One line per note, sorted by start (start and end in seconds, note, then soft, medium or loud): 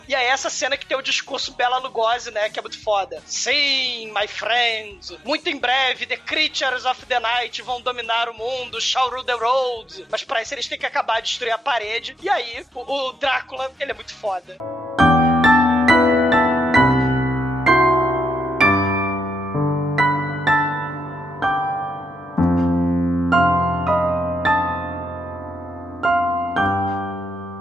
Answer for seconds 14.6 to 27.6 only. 14.60 14.97 A2 medium
14.60 15.00 E3 soft
14.60 15.03 C#5 medium
14.60 15.03 E5 medium
14.60 15.00 G5 medium
14.60 15.03 B5 medium
14.60 15.04 C#6 medium
14.60 15.04 E6 medium
14.99 16.73 E2 medium
14.99 15.42 G5 medium
14.99 15.42 D6 medium
14.99 15.45 G6 medium
15.44 15.87 A5 medium
15.44 15.87 E6 medium
15.44 15.90 A6 medium
15.88 16.73 E4 soft
15.88 16.73 B4 soft
15.88 16.31 B5 medium
15.88 16.31 F#6 medium
15.88 16.33 B6 loud
16.32 16.74 A5 medium
16.32 16.74 E6 medium
16.32 16.76 A6 medium
16.74 18.58 C2 medium
16.74 17.63 B5 medium
16.74 17.63 F#6 medium
16.74 17.67 B6 medium
17.66 18.58 E4 soft
17.66 18.59 F#4 soft
17.66 18.58 C6 medium
17.66 18.58 G6 medium
17.66 18.61 C7 medium
18.61 22.34 G2 medium
18.61 19.97 D6 medium
18.61 19.97 A6 medium
18.61 20.01 D7 loud
19.54 22.37 D3 soft
19.98 20.45 B5 medium
19.98 20.44 F#6 medium
19.98 20.47 B6 medium
20.47 21.39 A5 medium
20.47 21.40 E6 medium
20.47 21.43 A6 medium
21.42 22.33 G5 medium
21.42 22.34 D6 soft
21.42 22.37 G6 medium
22.38 26.56 F2 medium
23.32 26.60 C3 soft
23.32 23.85 F5 medium
23.32 23.85 C6 medium
23.32 23.88 F6 medium
23.87 24.44 D#5 soft
23.87 24.43 B5 soft
23.87 24.45 D#6 medium
24.45 26.01 A5 medium
24.45 26.01 D#6 medium
24.45 26.05 A6 medium
26.03 26.55 F5 soft
26.03 26.55 C6 soft
26.03 26.59 F6 medium
26.56 27.61 G2 soft
26.56 27.61 G5 soft
26.56 27.61 D6 soft
26.56 27.61 G6 medium